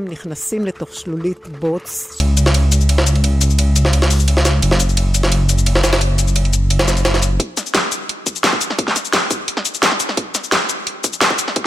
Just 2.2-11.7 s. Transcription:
Already playing: detuned saw bass C#2
2.37 closed hi-hat, ride, cabasa
2.46 snare
2.54 closed hi-hat, ride
2.72 closed hi-hat, ride, cabasa
2.81 cabasa
2.89 closed hi-hat, ride
2.98 snare
3.07 closed hi-hat, ride, cabasa
3.15 ride
3.24 closed hi-hat, ride
3.41 closed hi-hat, ride, cabasa
3.50 cabasa
3.59 closed hi-hat, ride
3.76 closed hi-hat, ride, cabasa
3.85 snare
3.93 closed hi-hat, ride
4.02 snare
4.10 closed hi-hat, open hi-hat, cabasa
4.20 cabasa
4.28 closed hi-hat, ride
4.37 snare
4.45 snare, closed hi-hat, ride, cabasa
4.62 detuned saw bass F#1, closed hi-hat, ride
4.71 snare
4.80 closed hi-hat, ride, cabasa
4.89 cabasa
4.97 closed hi-hat, ride
5.14 closed hi-hat, ride, cabasa
5.23 snare
5.32 closed hi-hat, ride
5.49 closed hi-hat, ride, cabasa
5.58 cabasa
5.66 closed hi-hat, ride
5.75 snare
5.84 snare, closed hi-hat, ride, cabasa
5.93 snare, ride
6.01 closed hi-hat, ride
6.18 closed hi-hat, ride, cabasa
6.28 cabasa
6.36 closed hi-hat, ride
6.45 closed hi-hat
6.53 closed hi-hat, cabasa
6.70 closed hi-hat, ride
6.79 snare, closed hi-hat, ride
6.88 snare, closed hi-hat, cabasa
6.97 ride, cabasa
7.05 snare, closed hi-hat, ride
7.14 snare, closed hi-hat
7.22 closed hi-hat, ride, cabasa
7.40 kick, closed hi-hat
7.57 snare, closed hi-hat, cabasa
7.66 cabasa
7.74 snare, closed hi-hat
7.92 closed hi-hat, cabasa
8.09 closed hi-hat
8.26 kick, closed hi-hat, cabasa
8.36 cabasa
8.44 snare, closed hi-hat
8.53 kick
8.61 closed hi-hat, cabasa
8.70 snare
8.78 kick, closed hi-hat
8.88 snare
8.96 snare, closed hi-hat, cabasa
9.05 cabasa
9.13 snare, closed hi-hat
9.31 kick, closed hi-hat, cabasa
9.48 closed hi-hat
9.57 snare
9.65 closed hi-hat, cabasa
9.74 cabasa
9.83 snare, closed hi-hat
9.92 snare
10.00 closed hi-hat, cabasa
10.09 snare
10.17 kick, closed hi-hat
10.35 snare, closed hi-hat, cabasa
10.44 cabasa
10.52 snare, closed hi-hat
10.69 closed hi-hat, cabasa
10.87 closed hi-hat
11.04 kick, closed hi-hat, cabasa
11.13 cabasa
11.21 snare, closed hi-hat
11.30 kick
11.39 closed hi-hat, cabasa
11.48 snare
11.56 kick, closed hi-hat

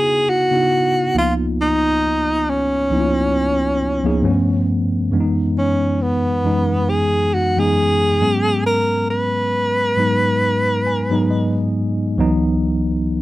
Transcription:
Already playing: tine electric piano C#3 B3 D#4 E4 F#4, tenor saxophone G#4
0.30 tenor saxophone F#4
0.51 tine electric piano C#3 B3 D#4 E4 F#4
1.14 tine electric piano C#2 F3 A#3 B3 D#4 F4, tenor saxophone F4
1.61 tenor saxophone D#4
2.50 tenor saxophone C#4
2.91 tine electric piano C#2 F3 A#3 B3 D#4 E4
3.00 tine electric piano F4
4.03 tine electric piano C#2 F3 A#3 B3 D#4 G#4
4.22 tine electric piano G2 F3 A3 B3 C#4
5.11 tine electric piano F#2 E3 G#3 B3 D4
5.20 tine electric piano D#4
5.58 tenor saxophone C#4
6.02 tenor saxophone B3
6.44 tine electric piano F#2 E3 G#3 B3 D#4
6.90 tenor saxophone G#4
7.34 tenor saxophone F#4
7.57 tine electric piano F#2 E3 G#3 B3 D#4, tenor saxophone G#4
8.20 tine electric piano G#2 F#3 G#3 B3 C#4
8.66 tenor saxophone A#4
9.10 tenor saxophone B4
9.97 tine electric piano G#2 F#3 G#3 B3 D#4
10.87 tine electric piano G#5
11.10 tine electric piano G#2 F#3 G#3 B3 D#4
11.30 tine electric piano D#5
12.18 tine electric piano C#2 E3 F#3 B3 D#4

